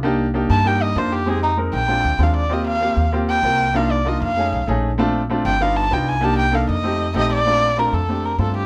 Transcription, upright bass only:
X:1
M:4/4
L:1/8
Q:1/4=194
K:Bb
V:1 name="Upright bass" clef=bass
C,,3 G,,3 F,,2- | F,,3 B,,,2 D,, E,,2- | E,,3 E,,3 C,,2- | C,,3 F,,2 _C,, B,,,2- |
B,,,3 G,,,3 C,,2- | C,,3 F,,3 B,,,2- | B,,,3 F,,3 G,,2 |]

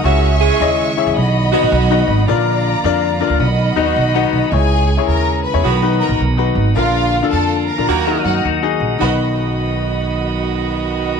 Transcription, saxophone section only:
X:1
M:4/4
L:1/16
Q:"Swing" 1/4=107
K:B
V:1 name="Saxophone section"
[F,F]2 [G,G]4 z4 [F,F]4 z2 | z16 | z8 [D,B,F]3 z4 z | z8 [D,A,F]3 z4 z |
[D,B,F]16 |]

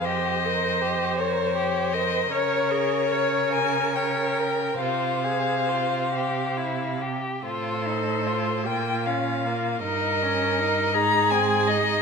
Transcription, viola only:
X:1
M:6/8
L:1/16
Q:3/8=51
K:Fm
V:1 name="Viola"
c12 | B2 A2 B8 | c8- c z3 | =A6 F6 |
B6 A6 |]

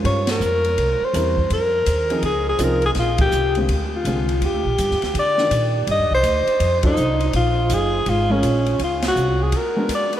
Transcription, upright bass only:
X:1
M:4/4
L:1/8
Q:"Swing" 1/4=165
K:Fphr
V:1 name="Upright bass" clef=bass
=G,,2 F,,2 C,, z =E,,2 | F,,2 E,,2 D,,2 C,,2 | B,,,2 C,,2 =D,,2 C,,2 | (3E,, =D,, B,,, (3=G,, E,, D,, =D,2 B,,2 |
(3=G,, E,, C,, =D,, z F,,2 C,,2 | B,,,2 G,,,2 A,,,2 B,,,2 | D,,2 C,,2 z4 |]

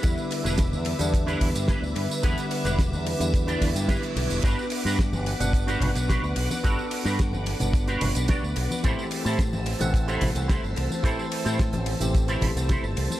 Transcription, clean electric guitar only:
X:1
M:4/4
L:1/16
Q:1/4=109
K:Ador
V:1 name="Clean electric guitar"
[DEGB]2 z [DEGB] z4 z [DEGB] z2 [DEGB] z3 | [DEGB]2 z [DEGB] z4 z [DEGd] z2 [DEGB] z3 | [DFGB]2 z [DFGB] z4 z [DFGB] z2 [DFGB] z3 | [DFGB]2 z [DFGB] z4 z [DFGB] z2 [DFGd] z3 |
[EGAc]2 z [EGAc] z4 z [EGAc] z2 [EGAc] z3 | [EGAc]2 z [EGAc] z4 z [EGAc] z2 [EGAc] z3 |]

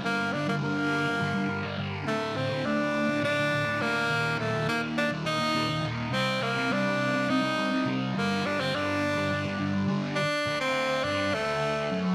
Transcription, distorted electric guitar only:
X:1
M:7/8
L:1/16
Q:1/4=104
K:none
V:1 name="Distorted electric guitar" clef=bass
[G,,D,G,]2 [G,,D,G,] [D,G,] [G,,D,G,]3 [D,G,] [G,,D,G,] [D,G,] [G,,D,G,] [D,G,] [G,,D,G,]2 | [D,,A,,D,]2 [D,,A,,D,] [A,,D,] [D,,A,,D,]3 [A,,D,] [D,,A,,D,] [A,,D,] [D,,A,,D,] [A,,D,] [D,,A,,D,]2 | [_E,,_B,,_E,]2 [E,,B,,E,] [B,,E,] [E,,B,,E,]3 [B,,E,] [E,,B,,E,] [B,,E,] [E,,B,,E,] [B,,E,] [E,,B,,E,]2 | [C,G,C]2 [C,G,C] [G,C] [C,G,C]3 [G,C] [C,G,C] [G,C] [C,G,C] [G,C] [C,G,C]2 |
[G,,D,G,]2 [G,,D,G,] [D,G,] [G,,D,G,]3 [D,G,] [G,,D,G,] [D,G,] [G,,D,G,] [D,G,] [G,,D,G,]2 | z2 D,,4 G,,2 D,,4 ^F,,2 |]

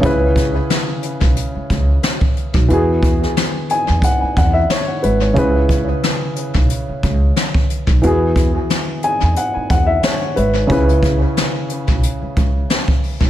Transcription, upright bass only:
X:1
M:4/4
L:1/16
Q:"Swing 16ths" 1/4=90
K:C#m
V:1 name="Upright bass" clef=bass
C,,4 z3 B,,, z2 C,,2 z3 B,,, | E,,4 z3 E,, z2 E,,2 z2 G,,,2 | C,,4 z3 B,,, z2 C,,2 z3 B,,, | E,,4 z3 E,, z2 E,,2 z2 G,,,2 |
C,,4 z3 B,,, z2 C,,2 z3 B,,, |]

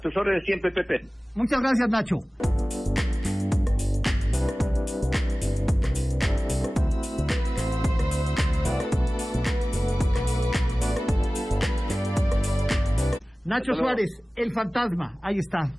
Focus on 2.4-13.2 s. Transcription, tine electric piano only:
X:1
M:4/4
L:1/8
Q:"Swing 16ths" 1/4=111
K:G
V:1 name="Tine electric piano"
[G,B,D=FA]6- [G,B,DFA] [G,CDEB] | [G,CDEB]6 [G,CDEA]2 | [A,CEFc]6- [A,CEFc] [A,CEFB] | [A,B,DFB]6- [A,B,DFB] [A,B,DFB] |
[G,B,DA]6- [G,B,DA] [G,CDEB] |]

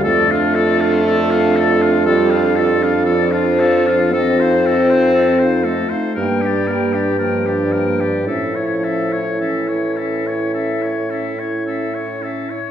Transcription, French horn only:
X:1
M:4/4
L:1/16
Q:1/4=58
K:Dm
V:1 name="French horn" clef=bass
A,8 G,3 z F,4 | C6 A,2 G,4 F,4 | F,4 E,8 z4 |]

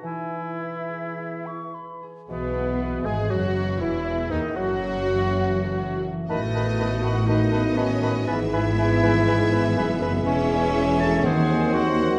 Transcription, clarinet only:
X:1
M:4/4
L:1/8
Q:1/4=121
K:E
V:1 name="Clarinet"
E6- E z | B,3 G F2 E2 | D F6 z | A,3 F D2 C2 |
B, E6 z | [K:C#m] C3 A G2 _G2 |]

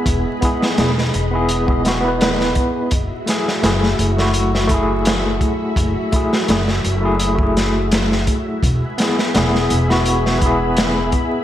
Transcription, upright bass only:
X:1
M:4/4
L:1/8
Q:1/4=84
K:F#dor
V:1 name="Upright bass" clef=bass
E,,, z E,,, E,,,4 z | F,,, z F,,, F,,,4 z | F,,, z F,,, F,,,4 z | E,,, z E,,, E,,,4 z |]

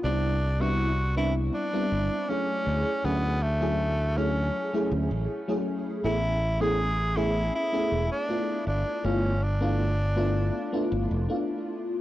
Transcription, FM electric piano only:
X:1
M:4/4
L:1/16
Q:1/4=80
K:Dlyd
V:1 name="FM electric piano"
[=G,B,=CDE]2 z [G,B,CDE]2 z [G,B,CDE]3 [G,B,CDE]3 [F,A,^CE^G]4 | [F,A,CEG]2 z [F,A,CEG]2 z [F,A,CEG]3 [F,A,CEG]3 z [F,A,CEG]3 | [A,B,CEG]2 z [A,B,CEG]2 z [A,B,CEG]3 [A,B,CEG]3 [A,B,DE=F]4 | [A,B,DE=F]2 z [A,B,DEF]2 z [A,B,DEF]3 [A,B,DEF]3 [A,B,DEF]4 |]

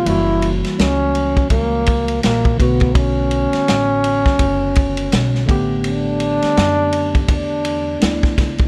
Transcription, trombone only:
X:1
M:4/4
L:1/8
Q:"Swing 16ths" 1/4=83
K:Amix
V:1 name="Trombone"
E z C2 ^A,2 A, B, | C6- C z | D4 D3 z |]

